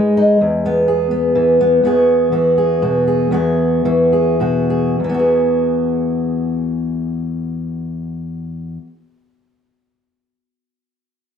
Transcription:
Already playing: G#2 G#3 D#4 B4
0.17 D#4
0.41 E2
0.66 B3
0.88 G#4
1.11 B3
1.35 E3
1.61 B3
1.84 E2 B3 F#4 G#4
2.32 E3 F#4
2.58 G#4
2.82 B2 F#4
3.08 G#4
3.31 E2 B3 F#4 G#4
3.85 E3 F#4
4.13 G#4
4.40 B2 F#4
4.70 G#4
5.00 E2
5.04 E3
5.09 B3
5.14 F#4
5.19 G#4

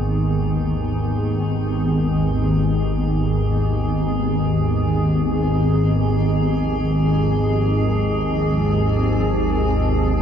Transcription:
Already playing: G#1 D#2 D#3 B3 G#4
4.87 F3 G#4
5.75 C4

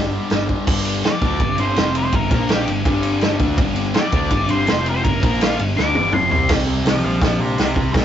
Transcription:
Already playing: G1 G2 D3 G3
0.12 D3 G3
0.29 G1 G2 D3 G3, snare, open hi-hat
0.48 D3 G3, kick
0.65 G1 G2 D3 G3, kick, crash
0.85 ride
1.04 D5, muted distorted electric guitar stroke, snare, ride
1.22 D2 D3 A3 D4, kick, ride
1.40 G1 G2 D3, kick, ride
1.58 G1 G2 D3 G3 C5, ride
1.75 F1 F2 C3 F3, snare, ride
1.95 C5, ride
2.12 G1 G2 D3 A#4, kick, ride
2.31 A#1 A#2 F3 A#3 A#4, kick, ride
2.49 snare, ride
2.53 G4
2.68 G1 G2 D3, ride
2.85 G1 G2 D3 G3, kick, ride
3.03 ride
3.21 snare, ride
3.39 D2 D3 A3 D4, kick, ride
3.58 G1 G2 D3 G3, kick, ride
3.76 ride
3.94 D5, muted distorted electric guitar stroke, snare, ride
4.12 D2 D3 A3 D4, kick, ride
4.31 G1 G2 D3, kick, ride
4.48 G1 G2 D3 G3 C5, ride
4.67 F1 F2 C3 F3, snare, ride
4.86 C5, ride
5.04 G1 G2 D3 A#4, kick, ride
5.22 A#1 A#2 F3 A#3 A#4, kick, ride
5.41 F4, snare, ride
5.59 G1 G2 D3, ride
5.77 D2 D3 A3 D4 D6, snare
5.95 G1 G2 D3 G3, high tom
6.12 F1 F2 C3 F3 C6, mid tom
6.31 C2 C3 G3 C4 C6, floor tom
6.49 C2 C3 G3, kick, snare, crash
6.53 C4
6.67 C2
6.84 C2 C5, snare, open hi-hat
6.89 F5
7.04 A#1 C5 F5
7.22 A#1 C3 G3 C4 C5 F5, kick, snare, open hi-hat
7.40 G4 C5
7.58 C2 G4 C5, snare, open hi-hat
7.75 C2 G4 C5, kick
7.93 C2 C3 G3 F4 A#4, kick, snare, open hi-hat
7.97 C4

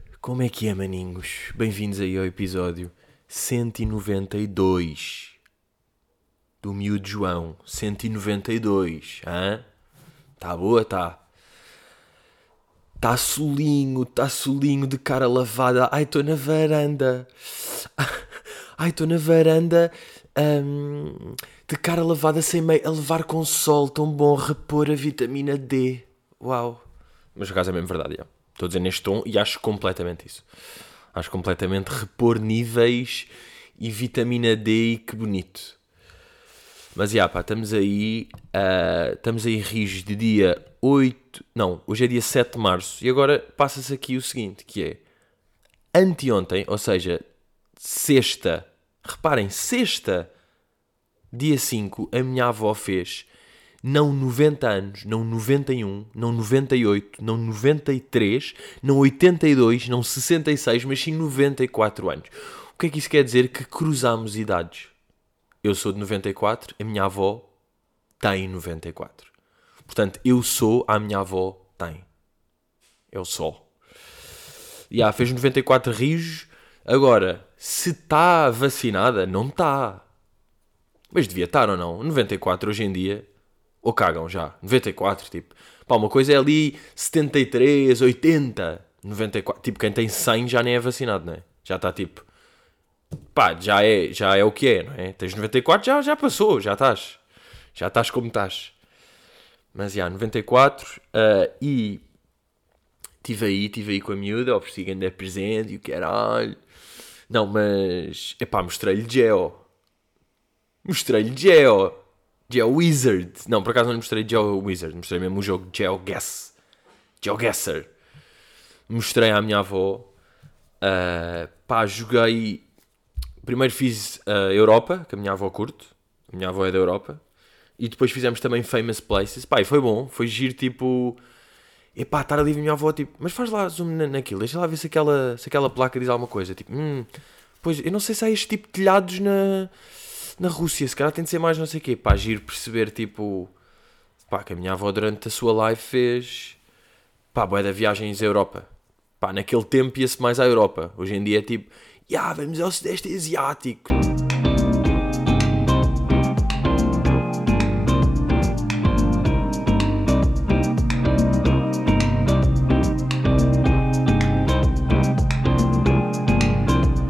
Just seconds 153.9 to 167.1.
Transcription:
Already playing: C3 A#3 D#4
153.90 G3 C4 D#4 G4
154.02 kick, low conga, cabasa
154.18 cabasa
154.30 finger snap, cabasa
154.44 C2 G3 C4 D#4 D5, kick
154.57 high conga, cabasa
154.73 cabasa
154.84 C2 C3 G#3 C4 D#4 G4 G#4 G5, kick, cabasa
155.13 cabasa
155.26 G1 C4 D#4 G4 G#4, high conga, cabasa
155.40 finger snap, cabasa
155.67 C2 G3 C4 D#4 C5, cabasa
155.82 kick, cabasa
155.96 cabasa
156.09 C2 G3 C4 D#4 G4, high conga, low conga
156.23 cabasa
156.37 kick, cabasa
156.50 finger snap, cabasa
156.64 C2 F3 A#3 D4 C5, kick
156.78 A#2 D4, high conga, cabasa
156.93 low conga, cabasa
157.04 C2 F3 A#3 D4 G#4, cabasa
157.33 cabasa
157.46 G1 F3 A#3 D4 G#4, high conga, cabasa
157.60 finger snap, cabasa
157.87 C2 F3 A#3 D4 C5, cabasa
158.02 kick, low conga, cabasa
158.16 cabasa
158.29 C2 F3 A#3 D4 G4, high conga
158.42 kick, low conga, cabasa
158.58 cabasa
158.70 finger snap, cabasa
158.83 G1 F3 A#3 D4 C5, kick
158.98 high conga, cabasa
159.13 cabasa
159.24 C2 C3 G3 A#3 C4 D#4 A#4, kick, cabasa
159.53 cabasa
159.66 G1 G3 C4 D#4 A#4, high conga, cabasa
159.80 finger snap, cabasa
160.06 C2 G3 C4 D#4 D5, cabasa
160.23 kick, cabasa
160.36 cabasa
160.48 C2 G3 C4 D#4 G4, high conga, low conga
160.63 cabasa
160.78 kick, cabasa
160.90 finger snap, cabasa
161.03 C2 G3 C4 D#4 D5, kick
161.18 high conga, cabasa
161.33 low conga, cabasa
161.44 C2 G3 C4 D#4 A#4, cabasa
161.73 cabasa
161.86 G1 G3 C4 D#4 A#4, high conga, cabasa
162.01 finger snap, cabasa
162.26 C2 G3 C4 D#4 D5, cabasa
162.42 kick, low conga, cabasa
162.56 cabasa
162.69 C2 G3 C4 D#4 G4, high conga
162.83 kick, low conga, cabasa
162.98 cabasa
163.11 finger snap, cabasa
163.24 C2 G3 C4 D#4 D5, kick
163.39 high conga, cabasa
163.53 cabasa
163.64 C2 G#3 C4 D#4 G4 G#4 G5, kick, cabasa
163.94 cabasa
164.06 G1 C4 D#4 G4 G#4, high conga, cabasa
164.21 finger snap, cabasa
164.47 C2 G3 C4 D#4 C5, cabasa
164.63 kick, cabasa
164.76 cabasa
164.89 C2 G3 C4 D#4 G4, high conga, low conga
165.04 cabasa
165.18 kick, cabasa
165.31 finger snap, cabasa
165.44 C2 F3 A#3 D4 C5, kick
165.58 A#2 D4, high conga, cabasa
165.73 low conga, cabasa
165.84 C2 F3 A#3 D4 G#4, cabasa
166.14 cabasa
166.27 G1 F3 A#3 D4 G#4, high conga, cabasa
166.41 finger snap, cabasa
166.67 C2 F3 A#3 D4 C5, cabasa
166.83 kick, low conga, cabasa
166.96 cabasa

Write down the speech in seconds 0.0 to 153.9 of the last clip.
Como é que é, maninhos? Bem-vindos aí ao episódio 192 do Miúdo João. 192, hã? Tá boa, tá? Tá solinho, tá solinho de cara lavada. Ai, estou na varanda. Ai, estou na varanda hum, de cara lavada sem meio a levar com sol. Tão bom repor a vitamina D. Uau. Mas no caso é mesmo verdade, já. Estou a dizer neste tom e acho completamente isso. Acho completamente repor níveis e vitamina D e que bonito. Mas já, pá, estamos aí, uh, estamos aí rijos de dia 8, não, hoje é dia 7 de março e agora passa-se aqui o seguinte, que é anteontem, ou seja, sexta, reparem, sexta, dia 5, a minha avó fez não 90 anos, não 91, não 98, não 93, não 82, não 66, mas sim 94 anos. O que é que isso quer dizer? Que cruzamos idades. Eu sou de 94, a minha avó tem 94. Portanto, eu sou, a minha avó tem. Eu sou. E yeah, fez 94 rijos. Agora, se está vacinada, não está. Mas devia estar ou não? 94 hoje em dia ou cagam já. 94, tipo. Pá, uma coisa é ali 73, 80, 94. Tipo, quem tem 100 já nem é vacinado, não é? Já está tipo. Pá, já é, já é o que é, não é? Tens 94, já, já passou, já estás. Já estás como estás. Mas já, 94. Uh, e. Estive aí, estive aí com a miúda, ofereci ainda presente e o caralho. Não, mas. Epá, mostrei-lhe Geo. Mostrei-lhe Geo. GeoWizard. Não, por acaso não lhe mostrei GeoWizard, mostrei mesmo o jogo GeoGuess. GeoGuessr. Mostrei à minha avó. Uh, pá, joguei. Primeiro fiz uh, Europa, que a minha avó curte. A minha avó é da Europa. E depois fizemos também Famous Places. Pá, e foi bom. Foi giro, tipo. Epá, estar ali a minha avó, tipo, mas faz lá zoom naquilo, deixa lá ver se aquela, se aquela placa diz alguma coisa. Tipo, hum, pois eu não sei se há este tipo de telhados na, na Rússia, se calhar tem de ser mais não sei o quê. Pá, giro perceber, tipo, pá, que a minha avó durante a sua live fez, pá, boé da viagens à Europa. Pá, naquele tempo ia-se mais à Europa. Hoje em dia é tipo, ya, vamos ao Sudeste Asiático.